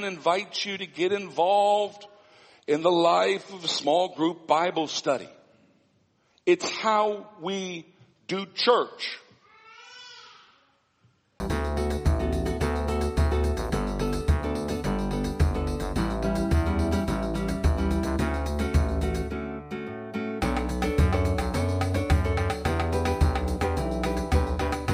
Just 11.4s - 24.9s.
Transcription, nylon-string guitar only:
11.50 D3 B3 F#4 A4
11.76 B3 F#4 A4
12.05 A2
12.19 B3 F#4 A4
12.45 B3 F#4 A4
12.60 D3 B3 F#4 A4
12.87 B3 F#4 A4
13.16 A2
13.31 B3 F#4 A4
13.72 G3 B3 D4 A4
14.00 B3 D4 A4
14.29 D3
14.43 B3 D4 A4
14.69 B3 D4 A4
14.84 G3 B3 D4 A4
15.12 B3 D4 A4
15.40 D3
15.54 B3 D4 A4
15.96 A2 G3 C#4 E4
16.23 G3 C#4 E4
16.52 E3
16.66 G3 C#4 E4
16.91 G3 C#4 E4
17.07 A2 G3 C#4 E4
17.34 G3 C#4 E4
17.63 E3
17.77 G3 C#4 E4
18.19 D3 A3 C#4 F#4
18.59 A3 C#4 F#4
18.75 A2
19.02 A3 C#4 F#4
19.30 D3 A3 C#4 F#4
19.71 A3 C#4 F#4
19.86 A2
20.14 A3 C#4 F#4
20.42 B3 D4 A4 C#5
20.83 D4 A4 C#5
20.98 F#3
21.13 D4 A4 C#5
21.54 B3 D4 A4 C#5
21.94 D4 A4 C#5
22.10 F#3
22.24 D4 A4 C#5
22.66 E3 D4 G4 B4
22.92 D4 G4 B4
23.06 D4 G4 B4
23.22 B2
23.62 D4 G4 B4
23.77 E3
24.04 D4 G4 B4
24.33 B2 D4 G4 B4
24.60 D4 G4 B4
24.89 G3 D4 F#4 B4

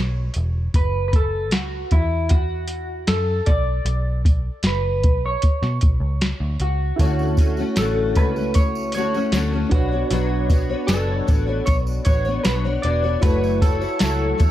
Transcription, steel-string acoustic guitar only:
7.00 D3 A3 C#4 F#4
7.38 D3 A3 C#4 F#4
7.58 A3 C#4 F#4
7.79 D3 A3 C#4 F#4
8.17 D3 A3 C#4 F#4
8.36 A3 C#4 F#4
8.95 D3 A3 C#4 F#4
9.14 A3 C#4 F#4
9.33 D3 A3 C#4 F#4
9.53 A3 C#4 F#4
9.72 B3 D4 F#4 C#5
9.92 B3 D4 F#4 C#5
10.12 B2 F#3 B3 D4 F#4 C#5
10.50 B3 D4 F#4 C#5
10.70 B3 D4 F#4 C#5
10.89 B2 F#3 B3 D4 F#4 C#5
11.27 B3 D4 F#4 C#5
11.47 B3 D4 F#4 C#5
12.05 B3 D4 F#4 C#5
12.25 B3 D4 F#4 C#5
12.44 B2 F#3 B3 D4 F#4 C#5
12.64 B3 D4 F#4 C#5
12.83 B3 D4 F#4 C#5
13.02 B3 D4 F#4 C#5
13.22 F#3 A3 E4 F#4 C#5
13.61 A3 E4 F#4 C#5
13.80 E4 F#4 C#5
14.00 F#3 A3 E4 F#4 C#5
14.38 A3 E4 F#4 C#5

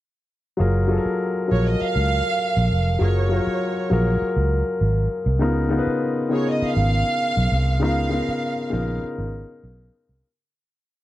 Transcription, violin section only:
1.52 C#5
1.67 D#5
1.82 F5
3.04 C#5
6.33 C#5
6.48 D#5
6.65 F5
7.83 F5

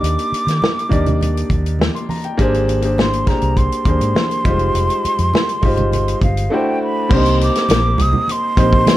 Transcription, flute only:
Already playing: D6
3.00 C6
3.28 A#5
3.57 C6
6.24 F5
6.54 G5
6.83 B5
7.13 C6
7.43 D6
8.01 D#6
8.32 C6

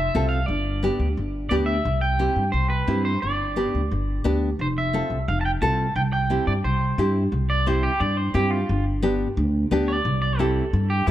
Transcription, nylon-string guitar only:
0.15 C4 F4 A4
0.83 B3 D4 G4
1.51 B3 D4 G4
2.19 C4 E4 G4
2.87 C4 E4 G4
3.56 B3 D4 G4
4.24 B3 D4 G4
4.93 C4 F4 A4
5.62 C4 F4 A4
6.30 C4 E4 G4
6.98 C4 E4 G4
7.66 C4 E4 G4
8.34 C4 E4 G4
9.02 B3 D4 G4
9.71 B3 D4 G4
10.39 C4 E4 G4
11.07 C4

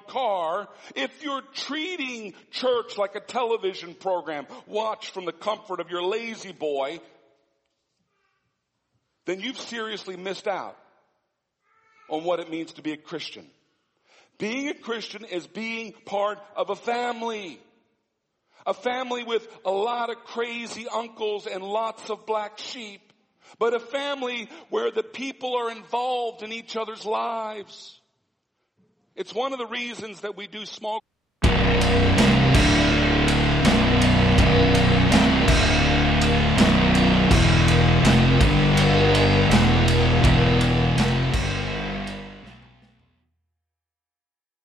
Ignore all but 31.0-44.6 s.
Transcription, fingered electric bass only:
31.44 B0
32.16 C1
32.55 D1
33.64 B0
34.38 B0
35.09 C1
35.48 D1
36.57 B0
37.31 E1
38.03 F1
38.41 G1
39.49 E1
40.24 E1
40.97 F1
41.34 G1
42.43 B1

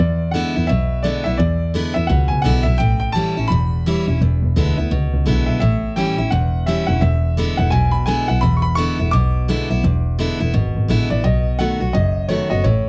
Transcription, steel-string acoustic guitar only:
0.00 E2
0.34 D3 G#3 B3 E4
0.56 B3 E4
0.69 B2
1.04 D3 G#3 B3 E4
1.26 B3 E4
1.39 E2
1.74 D3 G#3 B3 E4
1.96 B3 E4
2.09 B2
2.44 D3 G#3 B3 E4
2.65 B3 E4
2.80 A2
3.15 E3 G3 C#4 E4
3.37 C#4 E4
3.52 E2
3.86 E3 G3 C#4 E4
4.07 C#4 E4
4.22 E2
4.56 D3 G#3 B3 E4
4.77 B3 E4
4.91 B2
5.26 D3 G#3 B3 E4
5.61 A2
5.96 E3 G3 C#4 E4
6.18 C#4 E4
6.32 E2
6.67 E3 G3 C#4 E4
6.88 C#4 E4
7.02 E2
7.37 D3 G#3 B3 E4
7.58 B3 E4
7.72 B2
8.07 D3 G#3 B3 E4
8.29 B3 E4
8.43 E2
8.77 D3 G#3 B3 E4
8.99 B3 E4
9.13 B2
9.48 D3 G#3 B3 E4
9.70 B3 E4
9.84 E2
10.18 D3 G#3 B3 E4
10.40 B3 E4
10.54 B2
10.88 D3 G#3 B3 E4
11.10 B3 E4
11.24 B2
11.59 D#3 A3 B3 F#4
11.80 B3 F#4
11.95 F#2
12.29 D#3 A3 B3 F#4
12.50 B3 F#4
12.64 A2

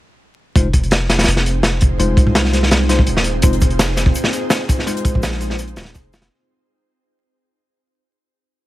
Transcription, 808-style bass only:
0.56 F1
1.28 F1
2.00 F1
2.17 C2
3.08 D#1
3.43 F1
5.15 A#1
5.77 D#1
5.95 F1

